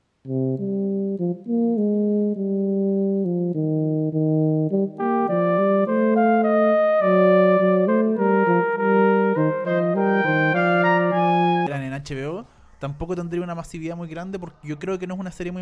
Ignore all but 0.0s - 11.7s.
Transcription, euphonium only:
0, 0, Header, 1, 2, 480
1, 0, Start_track
1, 0, Tempo, 594648
1, 1907, Time_signature, 4, 2, 24, 8
1, 2385, Tempo, 580833
1, 6705, Tempo, 591716
1, 9531, End_track
2, 0, Start_track
2, 0, Title_t, "Euphonium"
2, 0, Program_c, 0, 58
2, 223, Note_on_c, 0, 48, 72
2, 452, Note_off_c, 0, 48, 0
2, 474, Note_on_c, 0, 55, 67
2, 945, Note_off_c, 0, 55, 0
2, 961, Note_on_c, 0, 53, 71
2, 1066, Note_off_c, 0, 53, 0
2, 1193, Note_on_c, 0, 58, 82
2, 1430, Note_on_c, 0, 56, 86
2, 1443, Note_off_c, 0, 58, 0
2, 1902, Note_off_c, 0, 56, 0
2, 1907, Note_on_c, 0, 55, 77
2, 2629, Note_on_c, 0, 53, 78
2, 2642, Note_off_c, 0, 55, 0
2, 2869, Note_off_c, 0, 53, 0
2, 2874, Note_on_c, 0, 51, 77
2, 3342, Note_off_c, 0, 51, 0
2, 3353, Note_on_c, 0, 51, 84
2, 3823, Note_off_c, 0, 51, 0
2, 3833, Note_on_c, 0, 55, 79
2, 3940, Note_off_c, 0, 55, 0
2, 4077, Note_on_c, 0, 58, 64
2, 4309, Note_off_c, 0, 58, 0
2, 4316, Note_on_c, 0, 53, 68
2, 4556, Note_on_c, 0, 55, 70
2, 4568, Note_off_c, 0, 53, 0
2, 4790, Note_off_c, 0, 55, 0
2, 4795, Note_on_c, 0, 57, 78
2, 5511, Note_off_c, 0, 57, 0
2, 5750, Note_on_c, 0, 54, 76
2, 6192, Note_off_c, 0, 54, 0
2, 6219, Note_on_c, 0, 54, 74
2, 6452, Note_on_c, 0, 57, 82
2, 6465, Note_off_c, 0, 54, 0
2, 6697, Note_off_c, 0, 57, 0
2, 6702, Note_on_c, 0, 55, 74
2, 6931, Note_off_c, 0, 55, 0
2, 6936, Note_on_c, 0, 53, 73
2, 7046, Note_off_c, 0, 53, 0
2, 7179, Note_on_c, 0, 55, 76
2, 7648, Note_off_c, 0, 55, 0
2, 7663, Note_on_c, 0, 51, 73
2, 7769, Note_off_c, 0, 51, 0
2, 7892, Note_on_c, 0, 53, 68
2, 8137, Note_on_c, 0, 55, 76
2, 8149, Note_off_c, 0, 53, 0
2, 8369, Note_off_c, 0, 55, 0
2, 8374, Note_on_c, 0, 51, 74
2, 8610, Note_off_c, 0, 51, 0
2, 8615, Note_on_c, 0, 53, 75
2, 9090, Note_off_c, 0, 53, 0
2, 9096, Note_on_c, 0, 53, 71
2, 9531, Note_off_c, 0, 53, 0
2, 9531, End_track
0, 0, End_of_file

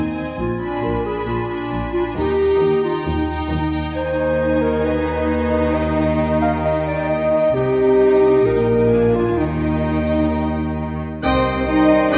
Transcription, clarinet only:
0, 0, Header, 1, 2, 480
1, 0, Start_track
1, 0, Key_signature, -3, "major"
1, 0, Tempo, 448430
1, 404, Time_signature, 4, 2, 24, 8
1, 7602, Tempo, 459418
1, 11922, Tempo, 443787
1, 12932, End_track
2, 0, Start_track
2, 0, Title_t, "Clarinet"
2, 0, Program_c, 0, 71
2, 0, Note_on_c, 0, 63, 39
2, 162, Note_off_c, 0, 63, 0
2, 403, Note_on_c, 0, 65, 53
2, 895, Note_on_c, 0, 70, 58
2, 911, Note_off_c, 0, 65, 0
2, 1123, Note_off_c, 0, 70, 0
2, 1130, Note_on_c, 0, 68, 52
2, 1364, Note_off_c, 0, 68, 0
2, 1369, Note_on_c, 0, 65, 51
2, 2067, Note_off_c, 0, 65, 0
2, 2073, Note_on_c, 0, 65, 47
2, 2183, Note_off_c, 0, 65, 0
2, 2318, Note_on_c, 0, 67, 59
2, 3021, Note_off_c, 0, 67, 0
2, 3038, Note_on_c, 0, 65, 53
2, 3272, Note_off_c, 0, 65, 0
2, 3279, Note_on_c, 0, 63, 50
2, 3980, Note_off_c, 0, 63, 0
2, 4235, Note_on_c, 0, 72, 63
2, 4941, Note_on_c, 0, 70, 61
2, 4957, Note_off_c, 0, 72, 0
2, 5190, Note_on_c, 0, 71, 66
2, 5206, Note_off_c, 0, 70, 0
2, 6148, Note_on_c, 0, 75, 73
2, 6165, Note_off_c, 0, 71, 0
2, 6863, Note_off_c, 0, 75, 0
2, 6870, Note_on_c, 0, 77, 69
2, 6980, Note_off_c, 0, 77, 0
2, 7117, Note_on_c, 0, 75, 69
2, 7226, Note_off_c, 0, 75, 0
2, 7357, Note_on_c, 0, 74, 65
2, 7584, Note_off_c, 0, 74, 0
2, 7590, Note_on_c, 0, 75, 75
2, 8066, Note_on_c, 0, 67, 70
2, 8081, Note_off_c, 0, 75, 0
2, 9018, Note_on_c, 0, 70, 64
2, 9034, Note_off_c, 0, 67, 0
2, 9742, Note_on_c, 0, 65, 58
2, 9758, Note_off_c, 0, 70, 0
2, 9980, Note_on_c, 0, 63, 54
2, 9996, Note_off_c, 0, 65, 0
2, 11437, Note_off_c, 0, 63, 0
2, 12875, Note_on_c, 0, 67, 51
2, 12932, Note_off_c, 0, 67, 0
2, 12932, End_track
0, 0, End_of_file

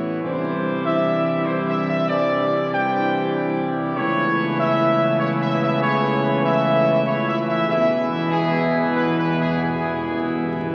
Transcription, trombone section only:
0, 0, Header, 1, 2, 480
1, 0, Start_track
1, 0, Key_signature, 3, "major"
1, 0, Tempo, 620476
1, 183, Time_signature, 3, 2, 24, 8
1, 5943, Tempo, 638298
1, 6903, Tempo, 660066
1, 8198, End_track
2, 0, Start_track
2, 0, Title_t, "Trombone section"
2, 0, Program_c, 0, 61
2, 0, Note_on_c, 0, 45, 77
2, 0, Note_on_c, 0, 52, 76
2, 151, Note_off_c, 0, 45, 0
2, 151, Note_off_c, 0, 52, 0
2, 181, Note_on_c, 0, 43, 77
2, 185, Note_on_c, 0, 52, 86
2, 628, Note_off_c, 0, 43, 0
2, 630, Note_off_c, 0, 52, 0
2, 668, Note_on_c, 0, 43, 79
2, 671, Note_on_c, 0, 52, 86
2, 1107, Note_off_c, 0, 43, 0
2, 1109, Note_off_c, 0, 52, 0
2, 1140, Note_on_c, 0, 43, 88
2, 1141, Note_on_c, 0, 52, 88
2, 1585, Note_off_c, 0, 43, 0
2, 1585, Note_off_c, 0, 52, 0
2, 1611, Note_on_c, 0, 43, 87
2, 1614, Note_on_c, 0, 52, 90
2, 2078, Note_off_c, 0, 43, 0
2, 2079, Note_off_c, 0, 52, 0
2, 2122, Note_on_c, 0, 43, 88
2, 2122, Note_on_c, 0, 52, 90
2, 2938, Note_off_c, 0, 43, 0
2, 2938, Note_off_c, 0, 52, 0
2, 3070, Note_on_c, 0, 49, 99
2, 3072, Note_on_c, 0, 52, 106
2, 5914, Note_off_c, 0, 49, 0
2, 5915, Note_off_c, 0, 52, 0
2, 5945, Note_on_c, 0, 52, 115
2, 5946, Note_on_c, 0, 47, 104
2, 8198, Note_off_c, 0, 47, 0
2, 8198, Note_off_c, 0, 52, 0
2, 8198, End_track
0, 0, End_of_file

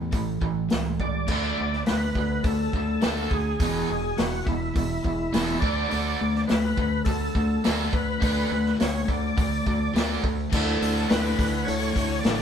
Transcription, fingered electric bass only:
0, 0, Header, 1, 2, 480
1, 0, Start_track
1, 0, Tempo, 576923
1, 1076, Time_signature, 4, 2, 24, 8
1, 10329, End_track
2, 0, Start_track
2, 0, Title_t, "Fingered electric bass"
2, 0, Program_c, 0, 33
2, 0, Note_on_c, 0, 40, 82
2, 99, Note_off_c, 0, 40, 0
2, 113, Note_on_c, 0, 33, 82
2, 338, Note_off_c, 0, 33, 0
2, 343, Note_on_c, 0, 33, 81
2, 578, Note_off_c, 0, 33, 0
2, 603, Note_on_c, 0, 37, 76
2, 1059, Note_off_c, 0, 37, 0
2, 1073, Note_on_c, 0, 38, 102
2, 1253, Note_off_c, 0, 38, 0
2, 1331, Note_on_c, 0, 38, 72
2, 1505, Note_off_c, 0, 38, 0
2, 1581, Note_on_c, 0, 38, 87
2, 1751, Note_off_c, 0, 38, 0
2, 1795, Note_on_c, 0, 38, 89
2, 1975, Note_off_c, 0, 38, 0
2, 2029, Note_on_c, 0, 38, 84
2, 2211, Note_off_c, 0, 38, 0
2, 2282, Note_on_c, 0, 38, 79
2, 2460, Note_off_c, 0, 38, 0
2, 2539, Note_on_c, 0, 38, 82
2, 2711, Note_off_c, 0, 38, 0
2, 2753, Note_on_c, 0, 38, 77
2, 2934, Note_off_c, 0, 38, 0
2, 3003, Note_on_c, 0, 28, 102
2, 3181, Note_off_c, 0, 28, 0
2, 3244, Note_on_c, 0, 28, 79
2, 3422, Note_off_c, 0, 28, 0
2, 3487, Note_on_c, 0, 28, 86
2, 3664, Note_off_c, 0, 28, 0
2, 3719, Note_on_c, 0, 28, 84
2, 3899, Note_off_c, 0, 28, 0
2, 3961, Note_on_c, 0, 28, 93
2, 4140, Note_off_c, 0, 28, 0
2, 4199, Note_on_c, 0, 28, 88
2, 4379, Note_off_c, 0, 28, 0
2, 4440, Note_on_c, 0, 28, 92
2, 4620, Note_off_c, 0, 28, 0
2, 4677, Note_on_c, 0, 38, 85
2, 4858, Note_off_c, 0, 38, 0
2, 4928, Note_on_c, 0, 38, 98
2, 5106, Note_off_c, 0, 38, 0
2, 5167, Note_on_c, 0, 38, 78
2, 5345, Note_off_c, 0, 38, 0
2, 5414, Note_on_c, 0, 38, 85
2, 5590, Note_off_c, 0, 38, 0
2, 5641, Note_on_c, 0, 38, 90
2, 5821, Note_off_c, 0, 38, 0
2, 5877, Note_on_c, 0, 38, 94
2, 6058, Note_off_c, 0, 38, 0
2, 6116, Note_on_c, 0, 38, 89
2, 6298, Note_off_c, 0, 38, 0
2, 6381, Note_on_c, 0, 38, 81
2, 6554, Note_off_c, 0, 38, 0
2, 6599, Note_on_c, 0, 38, 74
2, 6780, Note_off_c, 0, 38, 0
2, 6841, Note_on_c, 0, 38, 103
2, 7021, Note_off_c, 0, 38, 0
2, 7078, Note_on_c, 0, 38, 77
2, 7258, Note_off_c, 0, 38, 0
2, 7334, Note_on_c, 0, 38, 95
2, 7508, Note_off_c, 0, 38, 0
2, 7560, Note_on_c, 0, 38, 86
2, 7740, Note_off_c, 0, 38, 0
2, 7800, Note_on_c, 0, 38, 95
2, 7979, Note_off_c, 0, 38, 0
2, 8044, Note_on_c, 0, 38, 81
2, 8222, Note_off_c, 0, 38, 0
2, 8271, Note_on_c, 0, 38, 86
2, 8453, Note_off_c, 0, 38, 0
2, 8520, Note_on_c, 0, 38, 87
2, 8698, Note_off_c, 0, 38, 0
2, 8761, Note_on_c, 0, 38, 104
2, 8949, Note_off_c, 0, 38, 0
2, 8996, Note_on_c, 0, 38, 79
2, 9186, Note_off_c, 0, 38, 0
2, 9243, Note_on_c, 0, 38, 87
2, 9429, Note_off_c, 0, 38, 0
2, 9475, Note_on_c, 0, 38, 92
2, 9664, Note_off_c, 0, 38, 0
2, 9721, Note_on_c, 0, 38, 93
2, 9907, Note_off_c, 0, 38, 0
2, 9953, Note_on_c, 0, 38, 90
2, 10142, Note_off_c, 0, 38, 0
2, 10193, Note_on_c, 0, 33, 90
2, 10329, Note_off_c, 0, 33, 0
2, 10329, End_track
0, 0, End_of_file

